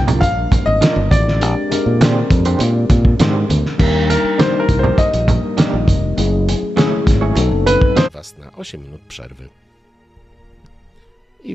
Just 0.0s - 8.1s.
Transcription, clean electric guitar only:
0, 0, Header, 1, 2, 480
1, 0, Start_track
1, 0, Key_signature, -3, "major"
1, 0, Tempo, 595770
1, 1138, Time_signature, 4, 2, 24, 8
1, 6517, End_track
2, 0, Start_track
2, 0, Title_t, "Clean electric guitar"
2, 0, Program_c, 0, 27
2, 61, Note_on_c, 0, 74, 55
2, 62, Note_on_c, 0, 70, 53
2, 65, Note_on_c, 0, 65, 48
2, 68, Note_on_c, 0, 62, 46
2, 189, Note_off_c, 0, 74, 0
2, 190, Note_off_c, 0, 70, 0
2, 191, Note_off_c, 0, 65, 0
2, 193, Note_off_c, 0, 62, 0
2, 654, Note_on_c, 0, 62, 74
2, 662, Note_on_c, 0, 65, 69
2, 666, Note_on_c, 0, 70, 76
2, 667, Note_on_c, 0, 74, 72
2, 822, Note_off_c, 0, 62, 0
2, 826, Note_off_c, 0, 65, 0
2, 828, Note_off_c, 0, 70, 0
2, 828, Note_off_c, 0, 74, 0
2, 1620, Note_on_c, 0, 56, 70
2, 1624, Note_on_c, 0, 62, 62
2, 1626, Note_on_c, 0, 67, 71
2, 1630, Note_on_c, 0, 72, 75
2, 1785, Note_off_c, 0, 56, 0
2, 1787, Note_off_c, 0, 62, 0
2, 1788, Note_off_c, 0, 67, 0
2, 1790, Note_off_c, 0, 72, 0
2, 1979, Note_on_c, 0, 72, 57
2, 1983, Note_on_c, 0, 62, 48
2, 1984, Note_on_c, 0, 67, 54
2, 1988, Note_on_c, 0, 56, 48
2, 2108, Note_off_c, 0, 72, 0
2, 2110, Note_off_c, 0, 62, 0
2, 2111, Note_off_c, 0, 67, 0
2, 2113, Note_off_c, 0, 56, 0
2, 2578, Note_on_c, 0, 56, 78
2, 2583, Note_on_c, 0, 62, 74
2, 2587, Note_on_c, 0, 67, 79
2, 2589, Note_on_c, 0, 72, 82
2, 2744, Note_off_c, 0, 56, 0
2, 2747, Note_off_c, 0, 62, 0
2, 2748, Note_off_c, 0, 67, 0
2, 2749, Note_off_c, 0, 72, 0
2, 3532, Note_on_c, 0, 62, 60
2, 3541, Note_on_c, 0, 67, 66
2, 3542, Note_on_c, 0, 70, 64
2, 3547, Note_on_c, 0, 74, 69
2, 3701, Note_off_c, 0, 62, 0
2, 3706, Note_off_c, 0, 67, 0
2, 3706, Note_off_c, 0, 70, 0
2, 3709, Note_off_c, 0, 74, 0
2, 3893, Note_on_c, 0, 70, 49
2, 3893, Note_on_c, 0, 74, 55
2, 3897, Note_on_c, 0, 67, 44
2, 3904, Note_on_c, 0, 62, 46
2, 4026, Note_off_c, 0, 70, 0
2, 4026, Note_off_c, 0, 74, 0
2, 4027, Note_off_c, 0, 67, 0
2, 4031, Note_off_c, 0, 62, 0
2, 4490, Note_on_c, 0, 62, 83
2, 4495, Note_on_c, 0, 67, 72
2, 4498, Note_on_c, 0, 70, 79
2, 4503, Note_on_c, 0, 74, 79
2, 4660, Note_off_c, 0, 62, 0
2, 4663, Note_off_c, 0, 67, 0
2, 4665, Note_off_c, 0, 70, 0
2, 4667, Note_off_c, 0, 74, 0
2, 5450, Note_on_c, 0, 57, 72
2, 5457, Note_on_c, 0, 64, 63
2, 5459, Note_on_c, 0, 68, 74
2, 5464, Note_on_c, 0, 73, 73
2, 5621, Note_off_c, 0, 57, 0
2, 5624, Note_off_c, 0, 64, 0
2, 5625, Note_off_c, 0, 68, 0
2, 5627, Note_off_c, 0, 73, 0
2, 5810, Note_on_c, 0, 73, 56
2, 5816, Note_on_c, 0, 64, 48
2, 5816, Note_on_c, 0, 68, 52
2, 5824, Note_on_c, 0, 57, 42
2, 5945, Note_off_c, 0, 73, 0
2, 5948, Note_off_c, 0, 64, 0
2, 5948, Note_off_c, 0, 68, 0
2, 5951, Note_off_c, 0, 57, 0
2, 6411, Note_on_c, 0, 60, 64
2, 6416, Note_on_c, 0, 66, 65
2, 6420, Note_on_c, 0, 69, 68
2, 6422, Note_on_c, 0, 75, 79
2, 6517, Note_off_c, 0, 60, 0
2, 6517, Note_off_c, 0, 66, 0
2, 6517, Note_off_c, 0, 69, 0
2, 6517, Note_off_c, 0, 75, 0
2, 6517, End_track
0, 0, End_of_file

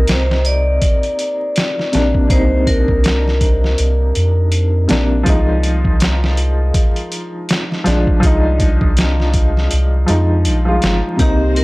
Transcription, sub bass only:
0, 0, Header, 1, 2, 480
1, 0, Start_track
1, 0, Tempo, 740741
1, 1492, Time_signature, 4, 2, 24, 8
1, 7541, End_track
2, 0, Start_track
2, 0, Title_t, "Sub bass"
2, 0, Program_c, 0, 38
2, 0, Note_on_c, 0, 36, 94
2, 513, Note_off_c, 0, 36, 0
2, 1260, Note_on_c, 0, 34, 92
2, 1378, Note_off_c, 0, 34, 0
2, 1491, Note_on_c, 0, 36, 93
2, 2432, Note_off_c, 0, 36, 0
2, 2457, Note_on_c, 0, 36, 97
2, 2670, Note_off_c, 0, 36, 0
2, 2698, Note_on_c, 0, 41, 97
2, 3156, Note_off_c, 0, 41, 0
2, 3177, Note_on_c, 0, 34, 96
2, 3390, Note_off_c, 0, 34, 0
2, 3411, Note_on_c, 0, 36, 87
2, 4352, Note_off_c, 0, 36, 0
2, 5098, Note_on_c, 0, 34, 96
2, 5217, Note_off_c, 0, 34, 0
2, 5334, Note_on_c, 0, 36, 95
2, 6273, Note_off_c, 0, 36, 0
2, 6303, Note_on_c, 0, 36, 97
2, 6513, Note_off_c, 0, 36, 0
2, 6539, Note_on_c, 0, 41, 103
2, 6779, Note_on_c, 0, 34, 103
2, 6789, Note_off_c, 0, 41, 0
2, 6991, Note_off_c, 0, 34, 0
2, 7021, Note_on_c, 0, 31, 102
2, 7139, Note_off_c, 0, 31, 0
2, 7255, Note_on_c, 0, 36, 98
2, 7541, Note_off_c, 0, 36, 0
2, 7541, End_track
0, 0, End_of_file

